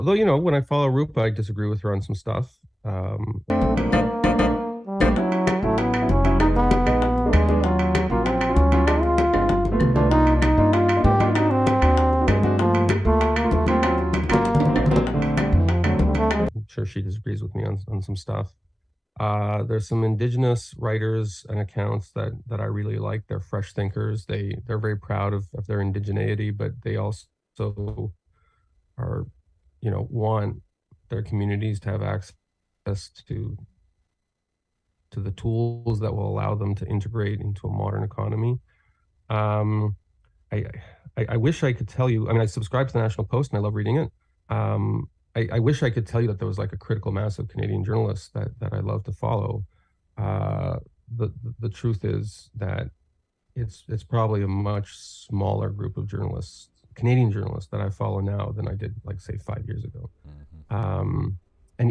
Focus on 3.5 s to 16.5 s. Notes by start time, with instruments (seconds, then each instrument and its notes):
Already playing: grand piano A3 C4 D4, tenor saxophone A3, trombone C4
3.62 upright bass A#1, high bongo, low bongo, high conga
3.69 grand piano A3 C4 D4
3.76 tenor saxophone F3, trombone A#3, high bongo, high conga, high timbale
3.92 upright bass A#1, tenor saxophone F3, grand piano A3 A#3 D4, low bongo, high conga, high timbale, claves
4.24 upright bass A#1, tenor saxophone F3, grand piano A3 A#3 D4, low bongo, high conga, high timbale, claves
4.38 upright bass A#1, tenor saxophone F3, grand piano A3 A#3 D4, low bongo, high conga, high timbale, claves
4.86 trombone G3
5.00 upright bass A#1, tenor saxophone F3, grand piano A3 A#3 D4, low bongo, high conga, high timbale, claves
5.16 grand piano F#3 C#4 E4, trombone F#3, high bongo, high conga
5.32 high bongo, high conga, high timbale
5.47 high bongo, high conga, high timbale, claves
5.62 upright bass A1, grand piano F#3 C#4 E4, trombone A3, high conga
5.78 trombone B3, high bongo, high conga, high timbale
5.93 high bongo, high conga, high timbale, claves
6.01 grand piano F#3 C#4 E4
6.09 upright bass F1, trombone C#4, high bongo, low bongo, high conga
6.24 grand piano F#3 C#4 E4, high bongo, high conga, high timbale
6.40 grand piano G#3 B3 D#4, trombone D#4, high bongo, high conga, high timbale, claves
6.55 trombone B3, high bongo, high conga
6.71 high bongo, high conga, high timbale
6.86 upright bass A#1, grand piano G#3 B3 D#4, high conga, high timbale, claves
7.02 high bongo, high conga
7.18 high bongo, high conga
7.26 grand piano G#3 B3 D4
7.33 upright bass D#2, trombone G#3, high bongo, low bongo, high conga, high timbale, claves
7.48 grand piano G#3 B3 D4, high bongo, high conga
7.64 trombone F#3, grand piano F#3 C#4 F4, high bongo, high conga
7.79 high bongo, high conga, high timbale
7.95 high bongo, high conga, high timbale, claves
8.09 upright bass A#1, grand piano F#3 C#4 F4, trombone A#3, high conga
8.24 trombone C4, high bongo, high conga, high timbale
8.41 high bongo, high conga, high timbale, claves
8.49 grand piano F#3 C#4 F4
8.55 upright bass D2, trombone C#4, high bongo, low bongo, high conga
8.72 grand piano F#3 C#4 F4, high bongo, high conga, high timbale
8.86 grand piano G#3 C4 F4, trombone D4, high bongo, high conga, high timbale, claves
9.02 trombone F4, high bongo, high conga
9.18 high bongo, high conga, high timbale
9.33 upright bass G1, grand piano G#3 C4 F4, high conga, high timbale, claves
9.49 high bongo, high conga
9.65 high bongo, high conga
9.72 grand piano A3 B3 F4
9.80 upright bass C2, high bongo, low bongo, low conga, claves
9.95 grand piano A3 B3 F4, trombone D4, high bongo, low conga, low timbale
10.10 grand piano A#3 D4 D#4 F4, trombone D#4, high bongo, high conga
10.27 high bongo, high conga, high timbale
10.36 trombone D4
10.41 trombone D#4, high bongo, high conga, high timbale, claves
10.57 upright bass G2, grand piano A#3 D4 D#4 F4, high conga
10.73 trombone F4, high bongo, high conga, high timbale
10.89 high bongo, high conga, high timbale, claves
10.96 grand piano A#3 D4 D#4 F4
11.04 upright bass G#2, trombone G4, high bongo, low bongo, high conga, low timbale
11.19 grand piano A#3 D4 D#4 F4, high bongo, high conga, high timbale
11.34 grand piano C4 D4 F#4, trombone D#4, high bongo, high conga, high timbale, claves
11.51 trombone C4, high bongo, high conga
11.66 high bongo, high conga, high timbale
11.81 upright bass D#2, grand piano C4 D4 F#4, high conga, high timbale, claves
11.97 high bongo, high conga
12.13 high bongo, high conga
12.20 grand piano C4 D4 F#4
12.28 upright bass G2, trombone G#3, high bongo, low bongo, high conga, high timbale, low timbale, claves
12.43 grand piano C4 D4 F#4, high bongo, high conga
12.58 trombone F3, grand piano A3 A#3 F4, high bongo, high conga
12.74 high bongo, high conga, high timbale
12.89 high bongo, high conga, high timbale, claves
13.05 upright bass D2, grand piano A3 A#3 F4, trombone A3, high conga
13.21 high bongo, high conga, high timbale
13.36 trombone A#3, high bongo, high conga, high timbale, claves
13.44 grand piano A3 A#3 F4
13.51 upright bass D#2, trombone A3, high bongo, low bongo, high conga
13.66 grand piano A3 A#3 F4, trombone C4, high bongo, high conga, high timbale
13.82 grand piano F#3 C#4 F4, high bongo, high conga, high timbale, claves
13.98 high bongo, high conga
14.13 high bongo, high conga, high timbale
14.24 high conga
14.29 upright bass G#1, grand piano F#3 C#4 F4, trombone A#3, high timbale, claves
14.33 low conga
14.45 high bongo
14.55 low conga
14.60 high timbale
14.65 grand piano F#3 A#3 C4, low conga
14.76 upright bass A#1, high timbale, claves
14.86 low conga
14.90 grand piano F#3 A#3 C4, low bongo, low timbale
14.96 low conga
15.07 high bongo, high conga
15.14 grand piano D3 A3 C4
15.22 high bongo, high conga, high timbale
15.37 trombone G3, high bongo, high conga, high timbale, claves
15.52 upright bass F2, trombone E3, high conga
15.68 trombone F3, high bongo, high conga, high timbale
15.83 grand piano D3 A3 C4, trombone F#3, high bongo, high conga, high timbale, claves
15.99 upright bass D2, trombone G3, high bongo, low bongo, high conga
16.07 grand piano D3 A3 C4
16.15 trombone A3, high bongo, high conga, high timbale
16.31 trombone G#3, high bongo, high conga, high timbale, claves
16.39 grand piano F3 G#3 C4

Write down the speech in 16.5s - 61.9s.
I'm sure she disagrees with me on, on some stuff. Uh, there's some indigenous writers and accounts that that I really like. They're fresh thinkers. They they're very proud of, of their indigeneity, but they also are, you know, want their communities to have access to to the tools that will allow them to integrate into a modern economy. Um, I, I, I wish I could tell you. I mean, I subscribe to the National Post and I love reading it. Um, I, I, wish I could tell you that there was like a critical mass of Canadian journalists that that I love to follow. Uh, the, the the truth is that it's it's probably a much smaller group of journalists, Canadian journalists, that I follow now than I did like say five years ago. Mm-hmm. Um, and